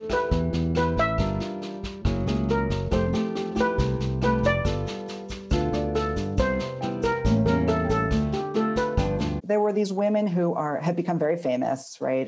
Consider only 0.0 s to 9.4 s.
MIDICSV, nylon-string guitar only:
0, 0, Header, 1, 2, 480
1, 0, Start_track
1, 0, Tempo, 432277
1, 1321, Time_signature, 4, 2, 24, 8
1, 10446, End_track
2, 0, Start_track
2, 0, Title_t, "Nylon-string guitar"
2, 0, Program_c, 0, 24
2, 0, Note_on_c, 0, 57, 58
2, 104, Note_on_c, 0, 64, 72
2, 111, Note_on_c, 0, 67, 61
2, 334, Note_off_c, 0, 57, 0
2, 348, Note_on_c, 0, 52, 56
2, 794, Note_off_c, 0, 64, 0
2, 795, Note_off_c, 0, 67, 0
2, 838, Note_on_c, 0, 64, 59
2, 841, Note_on_c, 0, 67, 56
2, 847, Note_on_c, 0, 72, 72
2, 1149, Note_off_c, 0, 64, 0
2, 1149, Note_off_c, 0, 67, 0
2, 1153, Note_off_c, 0, 72, 0
2, 1291, Note_off_c, 0, 52, 0
2, 1313, Note_on_c, 0, 55, 66
2, 1322, Note_on_c, 0, 65, 55
2, 1323, Note_on_c, 0, 62, 59
2, 1327, Note_on_c, 0, 70, 73
2, 1965, Note_off_c, 0, 62, 0
2, 1967, Note_off_c, 0, 65, 0
2, 1970, Note_off_c, 0, 70, 0
2, 2255, Note_off_c, 0, 55, 0
2, 2275, Note_on_c, 0, 54, 55
2, 2277, Note_on_c, 0, 58, 52
2, 2282, Note_on_c, 0, 64, 57
2, 2285, Note_on_c, 0, 68, 67
2, 2480, Note_off_c, 0, 58, 0
2, 2484, Note_off_c, 0, 64, 0
2, 2485, Note_off_c, 0, 68, 0
2, 2515, Note_on_c, 0, 58, 60
2, 2522, Note_on_c, 0, 64, 54
2, 2523, Note_on_c, 0, 68, 60
2, 3201, Note_off_c, 0, 58, 0
2, 3203, Note_off_c, 0, 64, 0
2, 3204, Note_off_c, 0, 68, 0
2, 3215, Note_off_c, 0, 54, 0
2, 3229, Note_on_c, 0, 53, 56
2, 3233, Note_on_c, 0, 57, 54
2, 3241, Note_on_c, 0, 64, 52
2, 3243, Note_on_c, 0, 67, 69
2, 3377, Note_off_c, 0, 57, 0
2, 3379, Note_off_c, 0, 64, 0
2, 3384, Note_off_c, 0, 67, 0
2, 3473, Note_on_c, 0, 57, 65
2, 3478, Note_on_c, 0, 64, 57
2, 3482, Note_on_c, 0, 67, 67
2, 3920, Note_off_c, 0, 57, 0
2, 3921, Note_off_c, 0, 64, 0
2, 3924, Note_off_c, 0, 67, 0
2, 3941, Note_on_c, 0, 57, 63
2, 3948, Note_on_c, 0, 64, 70
2, 3955, Note_on_c, 0, 67, 77
2, 4173, Note_off_c, 0, 53, 0
2, 4192, Note_on_c, 0, 48, 61
2, 4634, Note_off_c, 0, 57, 0
2, 4636, Note_off_c, 0, 64, 0
2, 4640, Note_off_c, 0, 67, 0
2, 4689, Note_on_c, 0, 57, 61
2, 4689, Note_on_c, 0, 64, 65
2, 4693, Note_on_c, 0, 67, 71
2, 4994, Note_off_c, 0, 64, 0
2, 4996, Note_off_c, 0, 57, 0
2, 4997, Note_off_c, 0, 67, 0
2, 5134, Note_off_c, 0, 48, 0
2, 5160, Note_on_c, 0, 55, 57
2, 5165, Note_on_c, 0, 65, 62
2, 5166, Note_on_c, 0, 59, 55
2, 5171, Note_on_c, 0, 69, 61
2, 5808, Note_off_c, 0, 59, 0
2, 5810, Note_off_c, 0, 65, 0
2, 5811, Note_off_c, 0, 69, 0
2, 6099, Note_off_c, 0, 55, 0
2, 6122, Note_on_c, 0, 50, 55
2, 6130, Note_on_c, 0, 59, 58
2, 6134, Note_on_c, 0, 65, 61
2, 6136, Note_on_c, 0, 69, 67
2, 7047, Note_off_c, 0, 59, 0
2, 7047, Note_off_c, 0, 65, 0
2, 7052, Note_off_c, 0, 69, 0
2, 7060, Note_off_c, 0, 50, 0
2, 7090, Note_on_c, 0, 48, 61
2, 7095, Note_on_c, 0, 55, 56
2, 7097, Note_on_c, 0, 59, 57
2, 7101, Note_on_c, 0, 64, 63
2, 7398, Note_off_c, 0, 55, 0
2, 7399, Note_off_c, 0, 59, 0
2, 7402, Note_off_c, 0, 64, 0
2, 7578, Note_on_c, 0, 55, 54
2, 7585, Note_on_c, 0, 59, 59
2, 7587, Note_on_c, 0, 64, 61
2, 7894, Note_off_c, 0, 55, 0
2, 7896, Note_off_c, 0, 59, 0
2, 7898, Note_off_c, 0, 64, 0
2, 8023, Note_off_c, 0, 48, 0
2, 8051, Note_on_c, 0, 45, 53
2, 8054, Note_on_c, 0, 55, 58
2, 8055, Note_on_c, 0, 58, 65
2, 8060, Note_on_c, 0, 61, 62
2, 8188, Note_off_c, 0, 58, 0
2, 8189, Note_off_c, 0, 55, 0
2, 8193, Note_off_c, 0, 61, 0
2, 8293, Note_on_c, 0, 55, 61
2, 8298, Note_on_c, 0, 58, 58
2, 8302, Note_on_c, 0, 61, 73
2, 8970, Note_off_c, 0, 55, 0
2, 8972, Note_off_c, 0, 58, 0
2, 8974, Note_off_c, 0, 61, 0
2, 8984, Note_off_c, 0, 45, 0
2, 9004, Note_on_c, 0, 50, 57
2, 9005, Note_on_c, 0, 57, 56
2, 9007, Note_on_c, 0, 60, 53
2, 9018, Note_on_c, 0, 65, 60
2, 9312, Note_off_c, 0, 57, 0
2, 9316, Note_off_c, 0, 60, 0
2, 9317, Note_off_c, 0, 65, 0
2, 9484, Note_on_c, 0, 57, 65
2, 9489, Note_on_c, 0, 60, 58
2, 9497, Note_on_c, 0, 65, 69
2, 9940, Note_off_c, 0, 50, 0
2, 9944, Note_off_c, 0, 57, 0
2, 9946, Note_off_c, 0, 60, 0
2, 9951, Note_off_c, 0, 65, 0
2, 9963, Note_on_c, 0, 43, 64
2, 9970, Note_on_c, 0, 53, 62
2, 9970, Note_on_c, 0, 59, 56
2, 9977, Note_on_c, 0, 62, 69
2, 10167, Note_off_c, 0, 53, 0
2, 10169, Note_off_c, 0, 59, 0
2, 10170, Note_off_c, 0, 62, 0
2, 10201, Note_on_c, 0, 53, 53
2, 10212, Note_on_c, 0, 59, 61
2, 10213, Note_on_c, 0, 62, 58
2, 10446, Note_off_c, 0, 43, 0
2, 10446, Note_off_c, 0, 53, 0
2, 10446, Note_off_c, 0, 59, 0
2, 10446, Note_off_c, 0, 62, 0
2, 10446, End_track
0, 0, End_of_file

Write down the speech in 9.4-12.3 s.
There were these women who are have become very famous, right?